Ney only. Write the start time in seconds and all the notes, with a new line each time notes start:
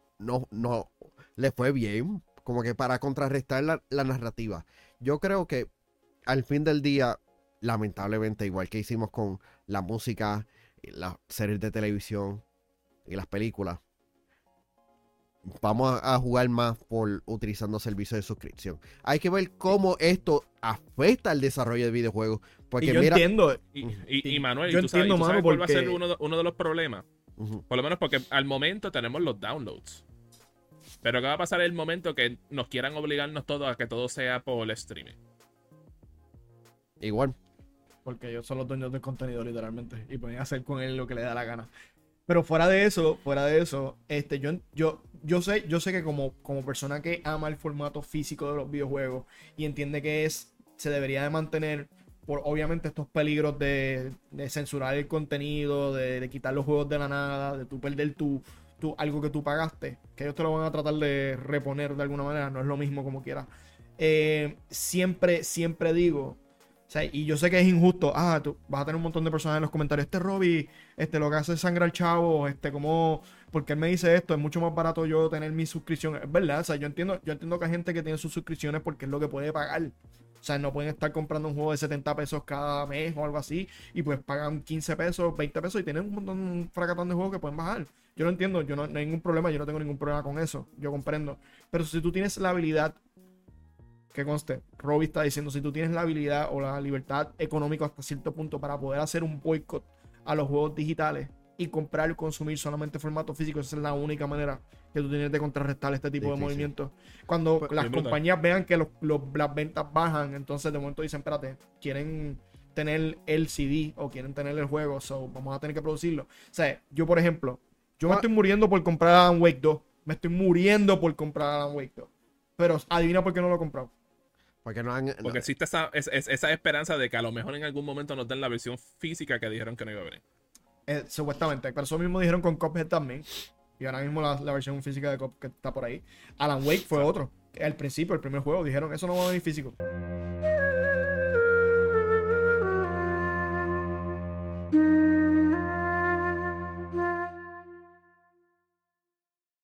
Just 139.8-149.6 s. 140.42 D#5
140.58 C#5
140.71 C5
140.83 C#5
140.94 C5
141.03 C#5
141.15 C5
141.30 C5
141.34 A#4
141.93 A4
142.31 A#4
142.62 F#4
142.84 F4
144.72 D#4
145.53 F4
146.93 F4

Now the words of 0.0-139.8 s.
no, no le fue bien, como que para contrarrestar la, la narrativa. Yo creo que al fin del día, lamentablemente, igual que hicimos con la música, las series de televisión y las películas, vamos a, jugar más por utilizando servicios de suscripción. Hay que ver cómo esto afecta al desarrollo de videojuegos. Porque y yo mira, entiendo. Y, y, y Manuel, Yo ¿y tú sabes, entiendo, sabes mano, cuál va a ser porque- uno de, uno de los problemas? Por lo menos porque al momento tenemos los downloads. Pero ¿qué va a pasar en el momento que nos quieran obligarnos todos a que todo sea por el streaming? igual. Porque ellos son los dueños del contenido, literalmente. Y pueden hacer con él lo que les da la gana. Pero fuera de eso, fuera de eso, este, yo, yo, yo sé, yo sé que como, como persona que ama el formato físico de los videojuegos y entiende que es, se debería de mantener por obviamente estos peligros de, de censurar el contenido, de, de quitar los juegos de la nada, de tú perder tu, tu, algo que tú pagaste, que ellos te lo van a tratar de reponer de alguna manera, no es lo mismo como quiera. Eh, siempre, siempre digo, y yo sé que es injusto. Ah, tú vas a tener un montón de personas en los comentarios. Este Robbie, este, lo que hace es sangrar chavo, este, como, porque él me dice esto? Es mucho más barato yo tener mi suscripción. Es verdad, o sea, yo entiendo, yo entiendo que hay gente que tiene sus suscripciones porque es lo que puede pagar. O sea, no pueden estar comprando un juego de 70 pesos cada mes o algo así. Y pues pagan 15 pesos, 20 pesos y tienen un montón, un fracatón de juegos que pueden bajar. Yo lo entiendo, yo no, no hay ningún problema, yo no tengo ningún problema con eso. Yo comprendo. Pero si tú tienes la habilidad que conste, Robbie está diciendo, si tú tienes la habilidad o la libertad económica hasta cierto punto para poder hacer un boicot a los juegos digitales, y comprar y consumir solamente formato físico. Esa es la única manera que tú tienes de contrarrestar este tipo de movimientos. Cuando Pues, las brutal. compañías vean que los- los- las ventas bajan, entonces de momento dicen, espérate, quieren tener el CD o quieren tener el juego, so vamos a tener que producirlo. O sea, yo por ejemplo, yo me Ah. estoy muriendo por comprar Alan Wake 2. Me estoy muriendo por comprar Alan Wake 2. Pero adivina por qué no lo he comprado. Porque no han. Porque existe esa, es- es- esa esperanza de que a lo mejor en algún momento nos den la versión física que dijeron que no iba a venir. Eh, supuestamente. Pero eso mismo dijeron con Cuphead también. Y ahora mismo la, la versión física de Cuphead está por ahí. Alan Wake fue otro. Al principio, el primer juego, dijeron eso no va a venir físico.